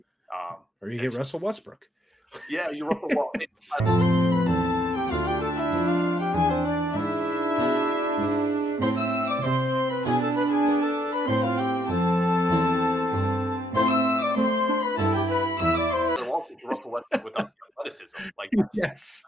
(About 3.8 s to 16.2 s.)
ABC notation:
X:1
M:4/4
L:1/16
Q:1/4=97
K:Am
V:1 name="Violin section"
a c'2 b a3 g f g a e2 f2 g | ^g c d2 e8- e3 z | c' e'2 d' c'3 b ^g a b g2 a2 b | c' f g2 a8- a3 z |
c' e'2 d' c'3 b a g b2 e' d' c' b |]
V:2 name="Violin section"
a c'2 b a3 g f g a e2 f2 g | ^g c d2 e8- e3 z | c' e'2 d' c'3 b ^g a b g2 a2 b | c' f g2 a8- a3 z |
c' e'2 d' c'3 b a g b2 e' d' c' b |]
V:3 name="Trumpet"
A c2 B A3 G F G A E2 F2 G | ^G C D2 E8- E3 z | c e2 d c3 B ^G A B G2 A2 B | c F G2 A8- A3 z |
c e2 d c3 B A G B2 e d c B |]
V:4 name="Viola section"
C4 C4 D8 | D4 D12 | C4 C4 D8 | C4 C12 |
C4 C2 D2 E4 E4 |]
V:5 name="Harpsichord"
[A,CF]8 [A,DF]8 | z8 [^G,B,D]8 | [CE]8 [B,DE]8 | z8 [CE]8 |
[A,CF]8 [B,EG]8 |]
V:6 name="Harpsichord" clef=bass
F,,4 E,,4 D,,4 F,,4 | E,,4 ^G,,4 B,,4 G,,4 | A,,4 C,4 B,,4 B,4 | A,,4 F,,4 E,,4 G,,4 |
A,,4 A,4 G,,4 E,,4 |]
V:7 name="Cello section" clef=bass
F,,4 E,,4 D,,4 F,,4 | E,,4 ^G,,4 B,,4 G,,4 | A,,4 C,4 B,,4 B,4 | A,,4 F,,4 E,,4 G,,4 |
A,,4 A,4 G,,4 E,,4 |]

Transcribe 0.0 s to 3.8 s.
Yeah. Um, or you get Russell Westbrook. Yeah, you Russell Wahl,